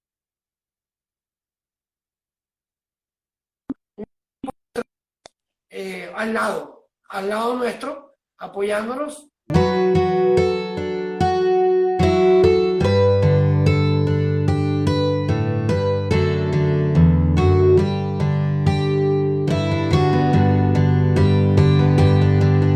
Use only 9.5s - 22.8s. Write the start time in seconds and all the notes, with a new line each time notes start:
9.54 F#3 B4
9.95 F#3
10.37 A4
10.77 D4
11.20 F#4
11.99 F#3 E4
12.44 A4
12.80 G2 B4
13.22 D3
13.66 A4
14.07 D4
14.48 G4
14.87 B4
15.28 A2
15.69 G2 B4
16.11 F#2 D3 A3 D4 A4
16.53 D3
16.95 E2
17.37 F#2 F#4
17.77 G2 G4
18.20 D3
18.66 G4
19.48 G2 E4
19.71 D4
19.91 D3 F#4
20.13 B3
20.33 G2 D4
20.75 D3
21.16 G2 G4
21.57 D3 G4
21.79 B3
21.98 G2 G4
22.21 D4
22.41 D3
22.62 D4